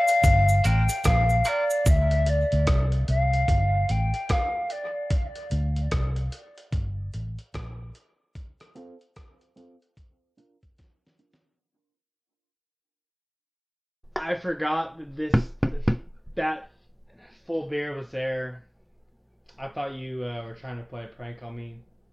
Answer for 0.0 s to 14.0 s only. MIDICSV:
0, 0, Header, 1, 6, 480
1, 0, Start_track
1, 0, Key_signature, -1, "minor"
1, 0, Tempo, 810811
1, 1102, Time_signature, 4, 2, 24, 8
1, 8308, End_track
2, 0, Start_track
2, 0, Title_t, "Flute"
2, 0, Program_c, 0, 73
2, 0, Note_on_c, 0, 77, 107
2, 388, Note_on_c, 0, 79, 102
2, 397, Note_off_c, 0, 77, 0
2, 633, Note_on_c, 0, 77, 97
2, 642, Note_off_c, 0, 79, 0
2, 874, Note_on_c, 0, 74, 98
2, 883, Note_off_c, 0, 77, 0
2, 1113, Note_on_c, 0, 76, 99
2, 1122, Note_off_c, 0, 74, 0
2, 1355, Note_on_c, 0, 74, 83
2, 1364, Note_off_c, 0, 76, 0
2, 1687, Note_off_c, 0, 74, 0
2, 1828, Note_on_c, 0, 77, 98
2, 2313, Note_on_c, 0, 79, 93
2, 2322, Note_off_c, 0, 77, 0
2, 2554, Note_on_c, 0, 77, 86
2, 2563, Note_off_c, 0, 79, 0
2, 2791, Note_on_c, 0, 74, 92
2, 2799, Note_off_c, 0, 77, 0
2, 3027, Note_off_c, 0, 74, 0
2, 8308, End_track
3, 0, Start_track
3, 0, Title_t, "Clean electric guitar"
3, 0, Program_c, 1, 27
3, 379, Note_on_c, 1, 62, 80
3, 384, Note_on_c, 1, 65, 82
3, 388, Note_on_c, 1, 70, 92
3, 487, Note_off_c, 1, 62, 0
3, 490, Note_off_c, 1, 65, 0
3, 492, Note_off_c, 1, 70, 0
3, 859, Note_on_c, 1, 62, 75
3, 863, Note_on_c, 1, 65, 73
3, 867, Note_on_c, 1, 70, 84
3, 968, Note_off_c, 1, 62, 0
3, 969, Note_off_c, 1, 65, 0
3, 971, Note_off_c, 1, 70, 0
3, 5182, Note_on_c, 1, 60, 67
3, 5187, Note_on_c, 1, 65, 69
3, 5190, Note_on_c, 1, 69, 77
3, 5290, Note_off_c, 1, 60, 0
3, 5292, Note_off_c, 1, 65, 0
3, 5294, Note_off_c, 1, 69, 0
3, 5659, Note_on_c, 1, 60, 76
3, 5665, Note_on_c, 1, 65, 76
3, 5669, Note_on_c, 1, 69, 88
3, 5769, Note_off_c, 1, 60, 0
3, 5772, Note_off_c, 1, 65, 0
3, 5774, Note_off_c, 1, 69, 0
3, 6141, Note_on_c, 1, 62, 76
3, 6146, Note_on_c, 1, 65, 86
3, 6151, Note_on_c, 1, 70, 82
3, 6250, Note_off_c, 1, 62, 0
3, 6253, Note_off_c, 1, 65, 0
3, 6255, Note_off_c, 1, 70, 0
3, 6624, Note_on_c, 1, 62, 72
3, 6626, Note_on_c, 1, 65, 75
3, 6632, Note_on_c, 1, 70, 74
3, 6731, Note_off_c, 1, 62, 0
3, 6733, Note_off_c, 1, 65, 0
3, 6736, Note_off_c, 1, 70, 0
3, 8308, End_track
4, 0, Start_track
4, 0, Title_t, "Fingered electric bass"
4, 0, Program_c, 2, 33
4, 141, Note_on_c, 2, 31, 97
4, 351, Note_off_c, 2, 31, 0
4, 386, Note_on_c, 2, 33, 85
4, 512, Note_off_c, 2, 33, 0
4, 625, Note_on_c, 2, 34, 89
4, 833, Note_off_c, 2, 34, 0
4, 1103, Note_on_c, 2, 38, 106
4, 1440, Note_off_c, 2, 38, 0
4, 1495, Note_on_c, 2, 38, 73
4, 1574, Note_off_c, 2, 38, 0
4, 1584, Note_on_c, 2, 36, 95
4, 1792, Note_off_c, 2, 36, 0
4, 1826, Note_on_c, 2, 36, 96
4, 2033, Note_off_c, 2, 36, 0
4, 2062, Note_on_c, 2, 31, 94
4, 2271, Note_off_c, 2, 31, 0
4, 2307, Note_on_c, 2, 33, 89
4, 2433, Note_off_c, 2, 33, 0
4, 3267, Note_on_c, 2, 38, 93
4, 3475, Note_off_c, 2, 38, 0
4, 3505, Note_on_c, 2, 36, 82
4, 3714, Note_off_c, 2, 36, 0
4, 3984, Note_on_c, 2, 31, 92
4, 4193, Note_off_c, 2, 31, 0
4, 4229, Note_on_c, 2, 33, 84
4, 4355, Note_off_c, 2, 33, 0
4, 4468, Note_on_c, 2, 34, 74
4, 4675, Note_off_c, 2, 34, 0
4, 8308, End_track
5, 0, Start_track
5, 0, Title_t, "Muted clean electric guitar strokes"
5, 48, Note_on_c, 9, 29, 47
5, 107, Note_off_c, 9, 29, 0
5, 8308, End_track
6, 0, Start_track
6, 0, Title_t, "Drums"
6, 46, Note_on_c, 9, 69, 63
6, 54, Note_on_c, 9, 42, 45
6, 106, Note_off_c, 9, 69, 0
6, 113, Note_off_c, 9, 42, 0
6, 140, Note_on_c, 9, 69, 67
6, 141, Note_on_c, 9, 36, 105
6, 143, Note_on_c, 9, 42, 89
6, 199, Note_off_c, 9, 69, 0
6, 200, Note_off_c, 9, 36, 0
6, 203, Note_off_c, 9, 42, 0
6, 288, Note_on_c, 9, 69, 51
6, 347, Note_off_c, 9, 69, 0
6, 381, Note_on_c, 9, 42, 72
6, 383, Note_on_c, 9, 69, 45
6, 440, Note_off_c, 9, 42, 0
6, 442, Note_off_c, 9, 69, 0
6, 526, Note_on_c, 9, 69, 69
6, 529, Note_on_c, 9, 42, 52
6, 585, Note_off_c, 9, 69, 0
6, 588, Note_off_c, 9, 42, 0
6, 617, Note_on_c, 9, 69, 68
6, 618, Note_on_c, 9, 42, 72
6, 624, Note_on_c, 9, 36, 102
6, 625, Note_on_c, 9, 37, 106
6, 676, Note_off_c, 9, 69, 0
6, 677, Note_off_c, 9, 42, 0
6, 683, Note_off_c, 9, 36, 0
6, 684, Note_off_c, 9, 37, 0
6, 767, Note_on_c, 9, 69, 53
6, 826, Note_off_c, 9, 69, 0
6, 856, Note_on_c, 9, 69, 49
6, 859, Note_on_c, 9, 42, 64
6, 915, Note_off_c, 9, 69, 0
6, 918, Note_off_c, 9, 42, 0
6, 1008, Note_on_c, 9, 69, 71
6, 1067, Note_off_c, 9, 69, 0
6, 1100, Note_on_c, 9, 69, 73
6, 1101, Note_on_c, 9, 42, 76
6, 1102, Note_on_c, 9, 36, 111
6, 1159, Note_off_c, 9, 69, 0
6, 1160, Note_off_c, 9, 42, 0
6, 1161, Note_off_c, 9, 36, 0
6, 1249, Note_on_c, 9, 42, 51
6, 1308, Note_off_c, 9, 42, 0
6, 1340, Note_on_c, 9, 42, 69
6, 1399, Note_off_c, 9, 42, 0
6, 1491, Note_on_c, 9, 42, 49
6, 1550, Note_off_c, 9, 42, 0
6, 1580, Note_on_c, 9, 42, 90
6, 1583, Note_on_c, 9, 36, 109
6, 1583, Note_on_c, 9, 37, 119
6, 1639, Note_off_c, 9, 42, 0
6, 1642, Note_off_c, 9, 36, 0
6, 1642, Note_off_c, 9, 37, 0
6, 1728, Note_on_c, 9, 42, 39
6, 1787, Note_off_c, 9, 42, 0
6, 1823, Note_on_c, 9, 42, 66
6, 1882, Note_off_c, 9, 42, 0
6, 1974, Note_on_c, 9, 42, 42
6, 2033, Note_off_c, 9, 42, 0
6, 2061, Note_on_c, 9, 36, 96
6, 2064, Note_on_c, 9, 42, 83
6, 2120, Note_off_c, 9, 36, 0
6, 2124, Note_off_c, 9, 42, 0
6, 2304, Note_on_c, 9, 42, 74
6, 2363, Note_off_c, 9, 42, 0
6, 2450, Note_on_c, 9, 42, 48
6, 2509, Note_off_c, 9, 42, 0
6, 2541, Note_on_c, 9, 42, 85
6, 2545, Note_on_c, 9, 36, 102
6, 2548, Note_on_c, 9, 37, 114
6, 2600, Note_off_c, 9, 42, 0
6, 2604, Note_off_c, 9, 36, 0
6, 2608, Note_off_c, 9, 37, 0
6, 2782, Note_on_c, 9, 42, 62
6, 2841, Note_off_c, 9, 42, 0
6, 3022, Note_on_c, 9, 42, 83
6, 3023, Note_on_c, 9, 36, 94
6, 3082, Note_off_c, 9, 36, 0
6, 3082, Note_off_c, 9, 42, 0
6, 3170, Note_on_c, 9, 42, 45
6, 3230, Note_off_c, 9, 42, 0
6, 3263, Note_on_c, 9, 42, 65
6, 3322, Note_off_c, 9, 42, 0
6, 3412, Note_on_c, 9, 42, 46
6, 3472, Note_off_c, 9, 42, 0
6, 3501, Note_on_c, 9, 42, 87
6, 3504, Note_on_c, 9, 36, 102
6, 3505, Note_on_c, 9, 37, 121
6, 3561, Note_off_c, 9, 42, 0
6, 3563, Note_off_c, 9, 36, 0
6, 3564, Note_off_c, 9, 37, 0
6, 3649, Note_on_c, 9, 42, 40
6, 3708, Note_off_c, 9, 42, 0
6, 3743, Note_on_c, 9, 42, 69
6, 3803, Note_off_c, 9, 42, 0
6, 3893, Note_on_c, 9, 42, 41
6, 3953, Note_off_c, 9, 42, 0
6, 3981, Note_on_c, 9, 36, 107
6, 3982, Note_on_c, 9, 42, 82
6, 4040, Note_off_c, 9, 36, 0
6, 4042, Note_off_c, 9, 42, 0
6, 4224, Note_on_c, 9, 42, 63
6, 4283, Note_off_c, 9, 42, 0
6, 4372, Note_on_c, 9, 42, 52
6, 4432, Note_off_c, 9, 42, 0
6, 4464, Note_on_c, 9, 42, 75
6, 4466, Note_on_c, 9, 36, 96
6, 4471, Note_on_c, 9, 37, 111
6, 4523, Note_off_c, 9, 42, 0
6, 4526, Note_off_c, 9, 36, 0
6, 4531, Note_off_c, 9, 37, 0
6, 4706, Note_on_c, 9, 42, 65
6, 4765, Note_off_c, 9, 42, 0
6, 4945, Note_on_c, 9, 36, 100
6, 4945, Note_on_c, 9, 42, 78
6, 5004, Note_off_c, 9, 36, 0
6, 5004, Note_off_c, 9, 42, 0
6, 5092, Note_on_c, 9, 42, 47
6, 5096, Note_on_c, 9, 37, 60
6, 5151, Note_off_c, 9, 42, 0
6, 5156, Note_off_c, 9, 37, 0
6, 5184, Note_on_c, 9, 42, 63
6, 5243, Note_off_c, 9, 42, 0
6, 5334, Note_on_c, 9, 42, 44
6, 5393, Note_off_c, 9, 42, 0
6, 5423, Note_on_c, 9, 42, 84
6, 5425, Note_on_c, 9, 36, 101
6, 5426, Note_on_c, 9, 37, 119
6, 5482, Note_off_c, 9, 42, 0
6, 5484, Note_off_c, 9, 36, 0
6, 5485, Note_off_c, 9, 37, 0
6, 5571, Note_on_c, 9, 42, 40
6, 5630, Note_off_c, 9, 42, 0
6, 5665, Note_on_c, 9, 42, 72
6, 5724, Note_off_c, 9, 42, 0
6, 5814, Note_on_c, 9, 42, 44
6, 5874, Note_off_c, 9, 42, 0
6, 5903, Note_on_c, 9, 36, 91
6, 5905, Note_on_c, 9, 42, 81
6, 5962, Note_off_c, 9, 36, 0
6, 5964, Note_off_c, 9, 42, 0
6, 6146, Note_on_c, 9, 42, 66
6, 6205, Note_off_c, 9, 42, 0
6, 6292, Note_on_c, 9, 36, 80
6, 6292, Note_on_c, 9, 42, 49
6, 6351, Note_off_c, 9, 36, 0
6, 6351, Note_off_c, 9, 42, 0
6, 6384, Note_on_c, 9, 42, 78
6, 6387, Note_on_c, 9, 36, 99
6, 6391, Note_on_c, 9, 38, 54
6, 6443, Note_off_c, 9, 42, 0
6, 6446, Note_off_c, 9, 36, 0
6, 6450, Note_off_c, 9, 38, 0
6, 6551, Note_on_c, 9, 38, 60
6, 6611, Note_off_c, 9, 38, 0
6, 6625, Note_on_c, 9, 42, 59
6, 6684, Note_off_c, 9, 42, 0
6, 6711, Note_on_c, 9, 38, 90
6, 6770, Note_off_c, 9, 38, 0
6, 8308, End_track
0, 0, End_of_file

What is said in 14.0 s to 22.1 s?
I forgot that this that full beer was there. I thought you uh, were trying to play a prank on me.